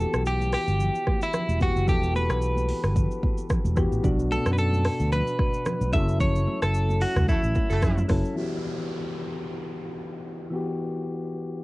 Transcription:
Already playing: E3 B3 F#4 G4 A4
0.00 shaker
0.14 B1, cross-stick, shaker
0.26 G4, shaker
0.40 high conga, shaker
0.52 G4, cross-stick, open hi-hat
0.68 G1, shaker
0.80 low conga, shaker
0.95 shaker
1.07 kick, cross-stick, high conga
1.21 E4, shaker
1.33 cross-stick, low conga, shaker
1.49 E1, high conga, shaker
1.60 E3 B3 F#4 G4, kick, high conga, shaker
1.76 F#1, shaker
1.87 E1 E3 B3 F#4 G4 A4, kick, low conga, shaker
2.03 shaker
2.15 B4, high conga, shaker
2.30 B1, cross-stick, shaker
2.42 shaker
2.56 high conga, shaker
2.69 open hi-hat
2.83 G1, cross-stick, shaker
2.96 kick, low conga, shaker
3.11 shaker
3.23 kick, high conga
3.38 shaker
3.50 kick, cross-stick, low conga, shaker
3.65 E1, high conga, shaker
3.76 E3 B3 F#4 G4, kick, cross-stick, high conga, shaker
3.92 A1, shaker
4.03 B1 B2 B3 D4 F#4, kick, low conga, shaker
4.20 shaker
4.31 A4, high conga, shaker
4.46 F#2, cross-stick, shaker
4.53 B4
4.58 A4, shaker
4.73 high conga, shaker
4.85 cross-stick, open hi-hat
5.00 D2, shaker
5.12 B4, low conga, shaker
5.27 shaker
5.39 kick, cross-stick, high conga
5.54 shaker
5.66 cross-stick, low conga, shaker
5.81 B1, high conga, shaker
5.92 F#1 F#3 C#4 E4 A4 E5, kick, high conga, shaker
6.09 shaker
6.20 C#5, kick, low conga, shaker
6.36 shaker
6.47 high conga
6.62 F#1 A4, cross-stick, shaker
6.74 shaker
6.89 high conga, shaker
7.01 F#4, open hi-hat
7.16 C#2, cross-stick, mid tom, shaker
7.28 A3 E4 F#4 A4, kick, low conga, shaker
7.43 A1, shaker
7.55 kick, high conga, shaker
7.70 F#1 A3 E4 F#4 A4, shaker
7.82 F#2, kick, cross-stick, low conga, shaker
7.98 high conga, shaker
8.08 F#1 F#3 C#4 E4 A4, kick, cross-stick, open hi-hat, high conga, shaker
8.25 shaker
8.34 E3 B3 F#4, downlifter
8.39 G4
10.50 E3 B3 F#4
10.55 G4

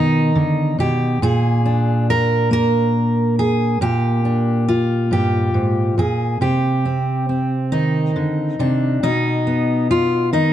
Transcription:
Already playing: B2 D#3 B3 D#4
0.35 D3
0.79 B2 G4
1.22 A#2 G#4
1.66 D4
2.10 A#4
2.51 A#3 A#4
3.39 G#4
3.81 A#2 G4
4.25 D4
4.68 F4
5.11 G2 G4
5.54 G#2
5.98 A#2 G#4
6.41 C3 G4
6.85 C4
7.29 C4
7.72 D#3 D#4
8.16 D3
8.59 C3 D4
9.03 B2 D#4
9.47 B3
9.91 F4
10.33 D#3 D#4

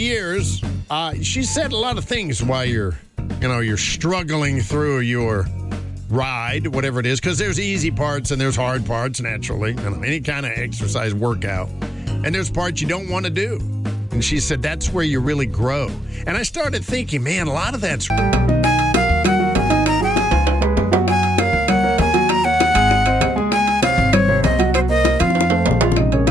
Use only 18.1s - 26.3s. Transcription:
Already playing: A1 G5
18.18 G3 G4 A4, high bongo, high conga, high timbale
18.33 B1, high bongo, low bongo, high conga, high timbale, low timbale
18.48 D#3 D#4 D#5, high conga
18.63 D#3 D#4 D#5 G#5, high bongo, high conga, high timbale
18.79 high bongo, high conga, high timbale
18.94 F#3 F#4 A#4 F5, high bongo, high conga, high timbale, low timbale
19.09 D#2, high bongo, high conga
19.24 F#3 F#4 A#4 F#5, high bongo, high conga, low conga, high timbale
19.39 F#3 F#4 A#4, high bongo, high conga
19.55 G#1 G#5, high bongo, low bongo, high conga, high timbale, low timbale
19.70 D#3 D#4 D#5, high conga, high timbale
19.86 A#5, high bongo, high conga, high timbale
20.00 F#3 F#4 G#4 G#5, high bongo, high conga
20.16 high bongo, high conga, high timbale, low timbale
20.31 C#2 F3 F4 F5, high bongo, high conga, high timbale
20.47 high bongo, high conga, high timbale
20.61 G#3 G#4 B4, high bongo, high conga, low timbale
20.77 F#2, high bongo, low bongo, high conga, low timbale
20.91 F#3 F#4 F#5, high conga, low timbale
21.07 F#3 F#4 F#5 G#5, high bongo, high conga, high timbale
21.23 high bongo, high conga, high timbale
21.38 A#3 A#4 C#5 F5, high bongo, high conga, high timbale, low timbale
21.53 C#2, high bongo, high conga
21.68 A#3 A#4 C#5 F#5, high bongo, high conga, low conga, high timbale
21.83 A#3 A#4 C#5, high bongo, high conga
21.98 D#2 G#5, high bongo, low bongo, high conga, high timbale, low timbale
22.13 F#3 F#4 F#5, high conga, high timbale
22.29 A#5, high bongo, high conga, high timbale
22.44 A#3 A#4 C#5 F#5, high bongo, high conga
22.60 high bongo, high conga, high timbale, low timbale
22.74 G#1 G#3 G#4 G#5, high bongo, high conga, high timbale
22.91 high bongo, high conga
23.06 C4 C5 D#5, high bongo, high conga, high timbale
23.21 C#2, high bongo, low bongo, high conga, high timbale, low timbale
23.36 G#3 G#4 G#5, high conga
23.51 G#3 G#4 G#5, high bongo, high conga, high timbale
23.67 high bongo, high conga, high timbale
23.82 C3 C5 C#5 F5, high bongo, high conga, high timbale, low timbale
23.98 G#1, high bongo, high conga
24.13 C4 C5 C#5, high bongo, high conga, low conga, high timbale
24.28 C3 C5 C#5, high bongo, high conga
24.44 C2 D#5, high bongo, low bongo, high conga, high timbale, low timbale
24.59 F#3 F#4 F#5, high conga, high timbale
24.74 C5, high bongo, high conga, high timbale
24.89 A#3 A#4 C5 D#5, high bongo, high conga
25.05 high bongo, high conga, high timbale, low timbale
25.19 F2 F3 F4 F5, high bongo, high conga, high timbale
25.30 high bongo
25.35 high conga, high timbale
25.41 high bongo
25.50 A3 A4 C5, high timbale
25.66 A#1, high conga, low timbale
25.71 low bongo
25.81 F3 F4 F5, low bongo, high conga, low timbale
25.92 low bongo
25.96 C3 C#3 G#3 D#4 D#5, high bongo, high conga, high timbale
26.12 C#4 G#4 A#4 C#5, high bongo, high conga, high timbale
26.27 high bongo, high conga, high timbale, low timbale

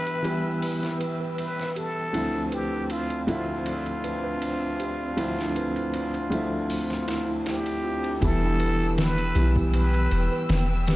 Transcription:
Already playing: E3 G3 B3 D4 E4 G4 B4 E5 G5 E6
0.07 ride
0.23 E3 G3 B3 E4, ride
0.62 open hi-hat
0.83 snare
1.00 B4, ride
1.20 B4
1.38 B4, ride
1.59 snare
1.76 G4 A4, ride
2.13 D2 F3 A3 C4 D4 E4 E5, ride
2.34 D4
2.52 G4 B4, ride
2.90 F4, ride
3.10 ride
3.27 D2 F3 A3 C4 E4 F4 E5, ride
3.66 ride
3.86 ride
4.04 B4, ride
4.24 B4
4.42 ride
4.80 G4, ride
5.17 D2 F3 A3 C4 E4 E5, ride
5.38 D4, snare
5.56 B4, ride
5.76 ride
5.94 ride
6.14 ride
6.30 D2 F3 A3 C4 E4 E5, ride
6.70 open hi-hat
6.90 snare
7.08 E4, snare, ride
7.28 E4
7.46 E4 G4, snare, ride
7.66 ride
7.84 F4
8.04 ride
8.21 E1 E3 G3 B3 E4 A4 B4 G5 E6, kick, ride, tambourine
8.42 D4
8.60 B4, ride, tambourine
8.80 tambourine
8.98 B4, snare, ride, tambourine
9.18 ride
9.35 B1 E3 G3 B3 E4, ride, tambourine
9.56 kick, tambourine
9.74 B4, ride, tambourine
9.94 ride
10.11 E1 B4, ride, tambourine
10.32 B4, tambourine
10.49 E1, snare, ride, tambourine
10.87 G4, snare, ride, tambourine

